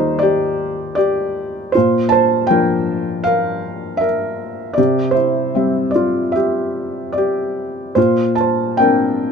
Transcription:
0, 0, Header, 1, 2, 480
1, 0, Start_track
1, 0, Tempo, 762389
1, 1102, Time_signature, 4, 2, 24, 8
1, 3497, Tempo, 805369
1, 5738, End_track
2, 0, Start_track
2, 0, Title_t, "Felt piano"
2, 0, Program_c, 0, 0
2, 0, Control_c, 0, 64, 127
2, 0, Note_on_c, 0, 39, 47
2, 0, Note_on_c, 0, 51, 37
2, 0, Note_on_c, 0, 55, 34
2, 0, Note_on_c, 0, 58, 37
2, 0, Note_on_c, 0, 63, 48
2, 0, Note_on_c, 0, 65, 52
2, 0, Note_on_c, 0, 67, 46
2, 0, Note_on_c, 0, 72, 59
2, 0, Note_on_c, 0, 74, 60
2, 0, Note_on_c, 0, 75, 60
2, 115, Note_off_c, 0, 72, 0
2, 118, Note_off_c, 0, 74, 0
2, 118, Note_on_c, 0, 74, 68
2, 124, Note_off_c, 0, 63, 0
2, 142, Note_off_c, 0, 67, 0
2, 142, Note_on_c, 0, 67, 54
2, 590, Note_off_c, 0, 74, 0
2, 599, Note_on_c, 0, 74, 65
2, 601, Note_off_c, 0, 67, 0
2, 615, Note_on_c, 0, 67, 54
2, 1072, Note_off_c, 0, 67, 0
2, 1077, Note_off_c, 0, 55, 0
2, 1078, Note_off_c, 0, 51, 0
2, 1082, Note_off_c, 0, 39, 0
2, 1082, Note_off_c, 0, 58, 0
2, 1084, Note_on_c, 0, 72, 58
2, 1102, Note_off_c, 0, 65, 0
2, 1102, Note_on_c, 0, 65, 43
2, 1104, Note_off_c, 0, 74, 0
2, 1110, Control_c, 0, 64, 0
2, 1112, Note_on_c, 0, 46, 50
2, 1114, Note_off_c, 0, 75, 0
2, 1234, Control_c, 0, 64, 127
2, 1315, Note_on_c, 0, 81, 74
2, 1322, Note_off_c, 0, 65, 0
2, 1327, Note_off_c, 0, 72, 0
2, 1336, Note_on_c, 0, 72, 57
2, 1546, Note_off_c, 0, 81, 0
2, 1554, Note_on_c, 0, 79, 74
2, 1557, Note_off_c, 0, 72, 0
2, 1576, Note_on_c, 0, 58, 35
2, 1576, Note_on_c, 0, 62, 43
2, 1577, Note_on_c, 0, 53, 39
2, 1578, Note_on_c, 0, 70, 52
2, 2015, Note_off_c, 0, 79, 0
2, 2027, Note_off_c, 0, 70, 0
2, 2037, Note_on_c, 0, 77, 74
2, 2056, Note_on_c, 0, 70, 54
2, 2501, Note_on_c, 0, 76, 71
2, 2508, Note_off_c, 0, 70, 0
2, 2525, Note_on_c, 0, 70, 51
2, 2538, Note_off_c, 0, 77, 0
2, 2981, Note_off_c, 0, 70, 0
2, 2981, Note_on_c, 0, 74, 58
2, 2985, Note_off_c, 0, 53, 0
2, 2985, Note_off_c, 0, 58, 0
2, 2985, Note_off_c, 0, 62, 0
2, 2989, Note_off_c, 0, 46, 0
2, 3007, Note_on_c, 0, 48, 48
2, 3008, Note_on_c, 0, 67, 42
2, 3009, Note_off_c, 0, 76, 0
2, 3017, Control_c, 0, 64, 0
2, 3126, Control_c, 0, 64, 127
2, 3218, Note_on_c, 0, 72, 56
2, 3233, Note_off_c, 0, 67, 0
2, 3241, Note_on_c, 0, 64, 45
2, 3244, Note_off_c, 0, 74, 0
2, 3494, Note_on_c, 0, 55, 36
2, 3494, Note_on_c, 0, 60, 34
2, 3502, Note_on_c, 0, 76, 37
2, 3692, Note_off_c, 0, 72, 0
2, 3703, Note_off_c, 0, 64, 0
2, 3708, Note_on_c, 0, 74, 55
2, 3736, Note_on_c, 0, 65, 43
2, 3944, Note_off_c, 0, 76, 0
2, 3953, Note_off_c, 0, 65, 0
2, 3953, Note_on_c, 0, 76, 59
2, 3963, Note_off_c, 0, 74, 0
2, 3975, Note_on_c, 0, 67, 46
2, 4420, Note_off_c, 0, 76, 0
2, 4431, Note_off_c, 0, 67, 0
2, 4433, Note_on_c, 0, 74, 53
2, 4464, Note_on_c, 0, 67, 45
2, 4904, Note_off_c, 0, 74, 0
2, 4911, Note_off_c, 0, 48, 0
2, 4911, Note_off_c, 0, 55, 0
2, 4911, Note_off_c, 0, 60, 0
2, 4919, Note_off_c, 0, 67, 0
2, 4925, Note_on_c, 0, 72, 51
2, 4930, Note_on_c, 0, 46, 48
2, 4942, Note_on_c, 0, 65, 41
2, 4944, Control_c, 0, 64, 0
2, 5039, Control_c, 0, 64, 127
2, 5153, Note_off_c, 0, 72, 0
2, 5162, Note_off_c, 0, 65, 0
2, 5166, Note_on_c, 0, 81, 58
2, 5196, Note_on_c, 0, 72, 44
2, 5410, Note_off_c, 0, 72, 0
2, 5415, Note_on_c, 0, 79, 67
2, 5418, Note_off_c, 0, 81, 0
2, 5426, Note_on_c, 0, 58, 34
2, 5428, Note_on_c, 0, 62, 40
2, 5431, Note_on_c, 0, 60, 35
2, 5437, Note_on_c, 0, 70, 49
2, 5738, Note_off_c, 0, 46, 0
2, 5738, Note_off_c, 0, 58, 0
2, 5738, Note_off_c, 0, 60, 0
2, 5738, Note_off_c, 0, 62, 0
2, 5738, Note_off_c, 0, 70, 0
2, 5738, Note_off_c, 0, 79, 0
2, 5738, End_track
0, 0, End_of_file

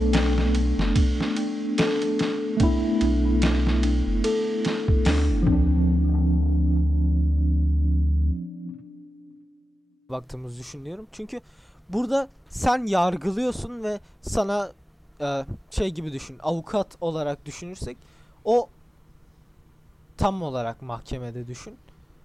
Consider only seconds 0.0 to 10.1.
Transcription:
0, 0, Header, 1, 5, 480
1, 0, Start_track
1, 0, Tempo, 821918
1, 1515, Time_signature, 4, 2, 24, 8
1, 5894, End_track
2, 0, Start_track
2, 0, Title_t, "Celesta"
2, 0, Program_c, 0, 8
2, 0, Control_c, 0, 64, 127
2, 0, Note_on_c, 0, 69, 99
2, 76, Note_on_c, 0, 62, 94
2, 295, Note_off_c, 0, 62, 0
2, 317, Note_on_c, 0, 62, 70
2, 545, Note_off_c, 0, 62, 0
2, 798, Note_on_c, 0, 62, 67
2, 1026, Note_off_c, 0, 62, 0
2, 1041, Note_off_c, 0, 69, 0
2, 1041, Note_on_c, 0, 69, 89
2, 1268, Note_off_c, 0, 69, 0
2, 1522, Note_on_c, 0, 62, 93
2, 1738, Note_off_c, 0, 62, 0
2, 1759, Note_on_c, 0, 62, 63
2, 1987, Note_off_c, 0, 62, 0
2, 2237, Note_on_c, 0, 62, 66
2, 2466, Note_off_c, 0, 62, 0
2, 2477, Note_on_c, 0, 69, 94
2, 2706, Note_off_c, 0, 69, 0
2, 2955, Note_on_c, 0, 62, 81
2, 3174, Note_off_c, 0, 62, 0
2, 3191, Note_on_c, 0, 62, 76
2, 3202, Control_c, 0, 64, 0
2, 3290, Control_c, 0, 64, 127
2, 3442, Control_c, 0, 64, 0
2, 3539, Control_c, 0, 64, 127
2, 3650, Note_off_c, 0, 62, 0
2, 5894, End_track
3, 0, Start_track
3, 0, Title_t, "Tine electric piano"
3, 0, Program_c, 1, 4
3, 0, Note_on_c, 1, 57, 90
3, 0, Note_on_c, 1, 59, 80
3, 0, Note_on_c, 1, 62, 95
3, 1482, Note_off_c, 1, 57, 0
3, 1493, Note_off_c, 1, 59, 0
3, 1500, Note_on_c, 1, 57, 74
3, 1502, Note_off_c, 1, 62, 0
3, 1521, Note_on_c, 1, 59, 67
3, 1538, Note_on_c, 1, 64, 89
3, 3163, Note_off_c, 1, 57, 0
3, 3169, Note_on_c, 1, 53, 72
3, 3173, Note_off_c, 1, 59, 0
3, 3182, Note_off_c, 1, 64, 0
3, 3198, Note_on_c, 1, 60, 65
3, 3225, Note_on_c, 1, 62, 76
3, 5069, Note_off_c, 1, 53, 0
3, 5098, Note_off_c, 1, 60, 0
3, 5126, Note_off_c, 1, 62, 0
3, 5894, End_track
4, 0, Start_track
4, 0, Title_t, "Sub bass"
4, 0, Program_c, 2, 38
4, 0, Note_on_c, 2, 35, 84
4, 427, Note_off_c, 2, 35, 0
4, 456, Note_on_c, 2, 30, 83
4, 544, Note_off_c, 2, 30, 0
4, 1761, Note_on_c, 2, 35, 83
4, 2349, Note_off_c, 2, 35, 0
4, 2375, Note_on_c, 2, 30, 80
4, 2464, Note_off_c, 2, 30, 0
4, 2954, Note_on_c, 2, 38, 99
4, 3093, Note_on_c, 2, 30, 86
4, 3101, Note_off_c, 2, 38, 0
4, 3183, Note_off_c, 2, 30, 0
4, 3194, Note_on_c, 2, 38, 91
4, 4851, Note_off_c, 2, 38, 0
4, 5894, End_track
5, 0, Start_track
5, 0, Title_t, "Drums"
5, 78, Note_on_c, 9, 51, 82
5, 85, Note_on_c, 9, 38, 108
5, 136, Note_off_c, 9, 51, 0
5, 144, Note_off_c, 9, 38, 0
5, 221, Note_on_c, 9, 38, 47
5, 279, Note_off_c, 9, 38, 0
5, 319, Note_on_c, 9, 51, 60
5, 377, Note_off_c, 9, 51, 0
5, 463, Note_on_c, 9, 38, 41
5, 521, Note_off_c, 9, 38, 0
5, 558, Note_on_c, 9, 51, 82
5, 559, Note_on_c, 9, 36, 104
5, 617, Note_off_c, 9, 36, 0
5, 617, Note_off_c, 9, 51, 0
5, 704, Note_on_c, 9, 38, 39
5, 762, Note_off_c, 9, 38, 0
5, 797, Note_on_c, 9, 51, 59
5, 855, Note_off_c, 9, 51, 0
5, 1039, Note_on_c, 9, 51, 76
5, 1047, Note_on_c, 9, 38, 102
5, 1098, Note_off_c, 9, 51, 0
5, 1105, Note_off_c, 9, 38, 0
5, 1178, Note_on_c, 9, 51, 44
5, 1236, Note_off_c, 9, 51, 0
5, 1281, Note_on_c, 9, 51, 54
5, 1288, Note_on_c, 9, 38, 42
5, 1339, Note_off_c, 9, 51, 0
5, 1347, Note_off_c, 9, 38, 0
5, 1517, Note_on_c, 9, 51, 76
5, 1519, Note_on_c, 9, 36, 96
5, 1576, Note_off_c, 9, 51, 0
5, 1577, Note_off_c, 9, 36, 0
5, 1757, Note_on_c, 9, 51, 55
5, 1816, Note_off_c, 9, 51, 0
5, 1996, Note_on_c, 9, 51, 78
5, 2004, Note_on_c, 9, 38, 97
5, 2055, Note_off_c, 9, 51, 0
5, 2062, Note_off_c, 9, 38, 0
5, 2142, Note_on_c, 9, 38, 36
5, 2201, Note_off_c, 9, 38, 0
5, 2238, Note_on_c, 9, 51, 62
5, 2296, Note_off_c, 9, 51, 0
5, 2477, Note_on_c, 9, 51, 84
5, 2535, Note_off_c, 9, 51, 0
5, 2714, Note_on_c, 9, 51, 59
5, 2721, Note_on_c, 9, 38, 42
5, 2772, Note_off_c, 9, 51, 0
5, 2780, Note_off_c, 9, 38, 0
5, 2851, Note_on_c, 9, 36, 82
5, 2910, Note_off_c, 9, 36, 0
5, 2950, Note_on_c, 9, 46, 72
5, 2957, Note_on_c, 9, 38, 103
5, 3008, Note_off_c, 9, 46, 0
5, 3016, Note_off_c, 9, 38, 0
5, 3193, Note_on_c, 9, 36, 91
5, 3252, Note_off_c, 9, 36, 0
5, 5894, End_track
0, 0, End_of_file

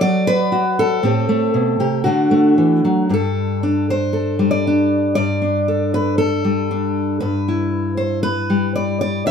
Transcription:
0, 0, Header, 1, 2, 480
1, 0, Start_track
1, 0, Key_signature, 1, "major"
1, 0, Tempo, 514139
1, 953, Time_signature, 4, 2, 24, 8
1, 8686, End_track
2, 0, Start_track
2, 0, Title_t, "Steel-string acoustic guitar"
2, 0, Program_c, 0, 25
2, 0, Note_on_c, 0, 66, 57
2, 0, Note_on_c, 0, 69, 47
2, 5, Note_on_c, 0, 54, 60
2, 10, Note_on_c, 0, 74, 104
2, 251, Note_off_c, 0, 69, 0
2, 255, Note_on_c, 0, 71, 107
2, 473, Note_off_c, 0, 66, 0
2, 486, Note_on_c, 0, 66, 61
2, 719, Note_off_c, 0, 74, 0
2, 739, Note_on_c, 0, 69, 92
2, 927, Note_off_c, 0, 54, 0
2, 929, Note_off_c, 0, 66, 0
2, 960, Note_on_c, 0, 45, 69
2, 961, Note_off_c, 0, 71, 0
2, 964, Note_on_c, 0, 57, 40
2, 971, Note_on_c, 0, 60, 41
2, 982, Note_on_c, 0, 67, 46
2, 1192, Note_off_c, 0, 57, 0
2, 1203, Note_on_c, 0, 57, 59
2, 1435, Note_off_c, 0, 45, 0
2, 1438, Note_on_c, 0, 47, 57
2, 1670, Note_off_c, 0, 67, 0
2, 1674, Note_off_c, 0, 47, 0
2, 1678, Note_on_c, 0, 48, 54
2, 1682, Note_on_c, 0, 67, 64
2, 1893, Note_off_c, 0, 57, 0
2, 1900, Note_off_c, 0, 67, 0
2, 1904, Note_on_c, 0, 66, 72
2, 1919, Note_off_c, 0, 48, 0
2, 1920, Note_on_c, 0, 50, 62
2, 1925, Note_off_c, 0, 60, 0
2, 1927, Note_on_c, 0, 57, 42
2, 1930, Note_off_c, 0, 69, 0
2, 1936, Note_on_c, 0, 62, 42
2, 2146, Note_off_c, 0, 57, 0
2, 2158, Note_on_c, 0, 57, 63
2, 2403, Note_off_c, 0, 50, 0
2, 2407, Note_on_c, 0, 52, 53
2, 2652, Note_off_c, 0, 52, 0
2, 2657, Note_on_c, 0, 54, 59
2, 2865, Note_off_c, 0, 57, 0
2, 2876, Note_off_c, 0, 62, 0
2, 2889, Note_off_c, 0, 66, 0
2, 2889, Note_on_c, 0, 43, 53
2, 2897, Note_on_c, 0, 55, 35
2, 2898, Note_off_c, 0, 54, 0
2, 2899, Note_on_c, 0, 62, 36
2, 2928, Note_on_c, 0, 69, 70
2, 3386, Note_off_c, 0, 62, 0
2, 3390, Note_on_c, 0, 62, 45
2, 3637, Note_off_c, 0, 69, 0
2, 3644, Note_on_c, 0, 72, 79
2, 3855, Note_on_c, 0, 69, 38
2, 4096, Note_off_c, 0, 55, 0
2, 4099, Note_on_c, 0, 55, 62
2, 4205, Note_off_c, 0, 72, 0
2, 4208, Note_on_c, 0, 74, 84
2, 4346, Note_off_c, 0, 62, 0
2, 4363, Note_on_c, 0, 62, 43
2, 4787, Note_off_c, 0, 69, 0
2, 4799, Note_off_c, 0, 74, 0
2, 4801, Note_off_c, 0, 62, 0
2, 4810, Note_on_c, 0, 74, 93
2, 4820, Note_off_c, 0, 43, 0
2, 4824, Note_on_c, 0, 43, 61
2, 5057, Note_on_c, 0, 62, 40
2, 5304, Note_on_c, 0, 69, 46
2, 5532, Note_off_c, 0, 74, 0
2, 5546, Note_on_c, 0, 71, 80
2, 5758, Note_off_c, 0, 69, 0
2, 5766, Note_off_c, 0, 71, 0
2, 5769, Note_on_c, 0, 69, 82
2, 6013, Note_off_c, 0, 55, 0
2, 6017, Note_on_c, 0, 55, 56
2, 6250, Note_off_c, 0, 62, 0
2, 6263, Note_on_c, 0, 62, 44
2, 6707, Note_off_c, 0, 62, 0
2, 6723, Note_off_c, 0, 69, 0
2, 6726, Note_on_c, 0, 71, 76
2, 6735, Note_off_c, 0, 43, 0
2, 6739, Note_on_c, 0, 43, 62
2, 6987, Note_on_c, 0, 64, 41
2, 7441, Note_off_c, 0, 71, 0
2, 7444, Note_on_c, 0, 72, 67
2, 7679, Note_off_c, 0, 72, 0
2, 7682, Note_on_c, 0, 71, 84
2, 7930, Note_off_c, 0, 55, 0
2, 7934, Note_on_c, 0, 55, 60
2, 8162, Note_off_c, 0, 71, 0
2, 8174, Note_on_c, 0, 74, 80
2, 8400, Note_off_c, 0, 74, 0
2, 8411, Note_on_c, 0, 74, 84
2, 8640, Note_off_c, 0, 43, 0
2, 8643, Note_on_c, 0, 43, 56
2, 8645, Note_off_c, 0, 74, 0
2, 8652, Note_on_c, 0, 76, 108
2, 8686, Note_off_c, 0, 43, 0
2, 8686, Note_off_c, 0, 55, 0
2, 8686, Note_off_c, 0, 64, 0
2, 8686, Note_off_c, 0, 76, 0
2, 8686, End_track
0, 0, End_of_file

